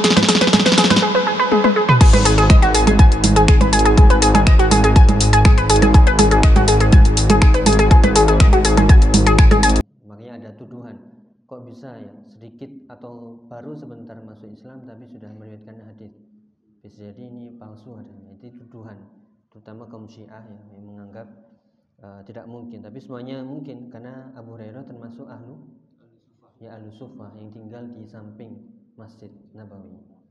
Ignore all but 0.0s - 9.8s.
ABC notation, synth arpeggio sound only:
X:1
M:4/4
L:1/16
Q:1/4=122
K:G#m
V:1 name="Synth arpeggio sound"
G B G B G B G B G B G B G B G B | [Gg] [Bb] [Gg] [Gg] [dd'] [Ff] [Gg] [Gg] [gg'] z2 [Gg] [Gg] [Bb] [Gg] [Gg] | [Gg] [Bb] [Gg] [Gg] [dd'] [Ff] [Gg] [Gg] [gg'] z2 [Gg] [Gg] [Bb] [Gg] [Gg] | [Gg] [Bb] [Gg] [Gg] [dd'] [Ff] [Gg] [Gg] [gg'] z2 [Gg] [Gg] [Bb] [Gg] [Gg] |
[Gg] [Bb] [Gg] [Gg] [dd'] [Ff] [Gg] [Gg] [gg'] z2 [Gg] [gg'] [Gg] [gg'] z |]